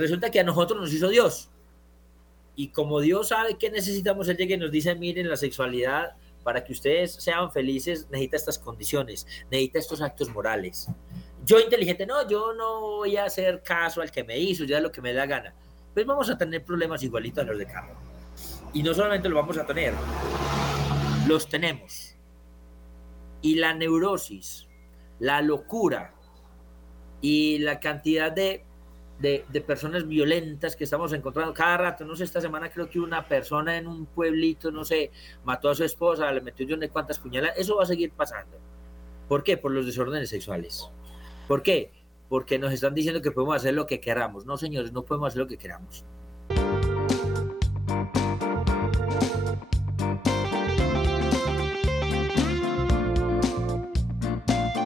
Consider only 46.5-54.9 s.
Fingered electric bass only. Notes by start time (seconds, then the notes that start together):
46.72 G1
47.24 G1
47.62 G1
48.14 G1
48.56 F1
48.82 G1
49.34 G1
49.73 G1
50.25 G1
50.67 F1
50.78 D2
50.92 D2
51.45 D2
51.84 D2
52.36 D2
52.77 C2
52.90 A#1
53.04 A#1
53.57 A#1
53.95 A#1
54.47 A#1